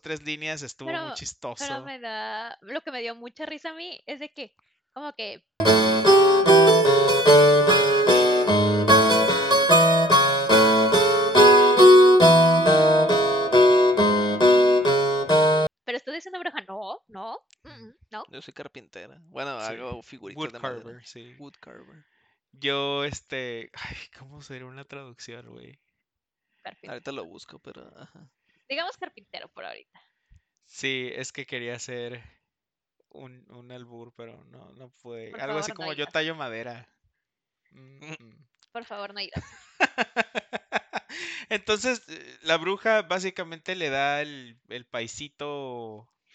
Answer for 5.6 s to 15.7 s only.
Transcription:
<<
  \new Staff \with { instrumentName = "Harpsichord" } { \time 4/4 \key d \lydian \tempo 4 = 72 << { a'8 g'8 g'16 a'8 b'16 a'8 gis'8 a'4 | \key e \major cis''16 b'8 cis''16 dis''8 cis''8 b'8 a'8 gis'8 fis'8 | e'2. r4 | } \\ { cis'2 d'2 | cis'2 cis'4 b4 | b1 | } >> }
  \new Staff \with { instrumentName = "Harpsichord" } { \clef bass \time 4/4 \key d \lydian a,8 cis8 e8 cis8 d8 cis8 b,8 gis,8 | \key e \major a,8 cis8 e8 cis8 a,8 cis8 b,8 b8 | e8 dis8 cis8 b,8 gis,8 b,8 cis8 dis8 | }
>>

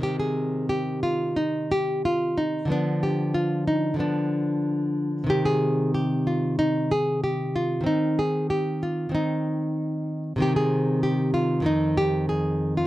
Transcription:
\new Staff \with { instrumentName = "Nylon-string guitar" } { \time 4/4 \key c \minor \tempo 4 = 93 << { g'16 aes'8. g'8 f'8 ees'8 g'8 f'8 ees'8 | d'8 g'8 f'8 ees'8 d'4.~ d'16 r16 | g'16 aes'8. g'8 f'8 ees'8 aes'8 g'8 f'8 | ees'8 aes'8 g'8 f'8 ees'4.~ ees'16 r16 |
g'16 aes'8. g'8 f'8 ees'8 g'8 aes'8. f'16 | } \\ { <c ees c'>1 | <d f b>2 <d f b>2 | <c ees c'>1 | <ees c'>2 <ees c'>2 |
<c ees c'>2 <f, ees c'>2 | } >> }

